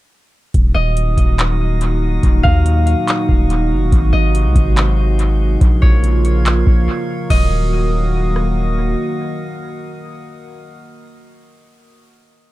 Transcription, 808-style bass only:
0.54 0.75 D#1 loud
0.75 1.16 D#1 loud
1.17 2.19 D#1 loud
2.23 2.44 D#1 loud
2.45 2.95 D#2 loud
3.29 3.73 D#1 loud
3.71 3.83 F#1 medium
3.82 3.92 D#1 loud
3.92 4.13 G#1 loud
4.13 4.47 G#1 loud
4.45 4.55 C2 loud
4.55 5.57 G#1 loud
5.61 5.82 A#1 loud
5.83 6.64 A#1 loud
6.67 6.88 A#1 loud
7.30 8.95 D#1 loud

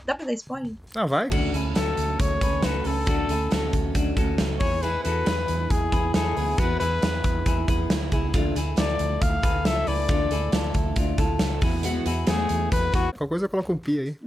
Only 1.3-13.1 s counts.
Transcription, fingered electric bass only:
1.32 1.50 D2 loud
1.54 1.72 D2 medium
1.76 1.94 D2 medium
1.98 2.16 D2 medium
2.20 2.38 D2 medium
2.41 2.59 D2 loud
2.64 2.82 C#2 medium
2.85 3.03 C#2 medium
3.07 3.25 D2 loud
3.29 3.47 D2 medium
3.52 3.70 D2 medium
3.73 3.91 D2 medium
3.95 4.13 D2 medium
4.16 4.35 D2 medium
4.39 4.57 C#2 medium
4.61 4.97 E2 medium
5.05 5.23 E2 medium
5.27 5.45 E2 medium
5.49 5.67 E2 medium
5.71 5.89 E2 medium
5.92 6.10 E2 loud
6.15 6.33 E2 medium
6.37 6.55 D2 medium
6.58 6.76 E2 loud
6.81 6.99 E2 medium
7.03 7.21 E2 medium
7.24 7.42 E2 medium
7.46 7.64 E2 medium
7.68 7.86 E2 medium
7.90 8.08 D2 medium
8.12 8.30 C#2 medium
8.34 8.52 D2 loud
8.55 8.74 D2 medium
8.77 8.96 D2 medium
9.00 9.18 D2 medium
9.22 9.40 D2 medium
9.43 9.61 D2 loud
9.65 9.83 C#2 medium
9.87 10.05 C#2 medium
10.09 10.27 D2 loud
10.31 10.49 D2 medium
10.52 10.71 D2 medium
10.75 10.93 D2 medium
10.96 11.15 D2 medium
11.18 11.37 D2 medium
11.40 11.59 C#2 medium
11.62 11.98 E2 medium
12.05 12.24 E2 loud
12.28 12.46 E2 medium
12.50 12.68 E2 medium
12.72 12.90 E2 loud
12.94 13.12 E2 loud

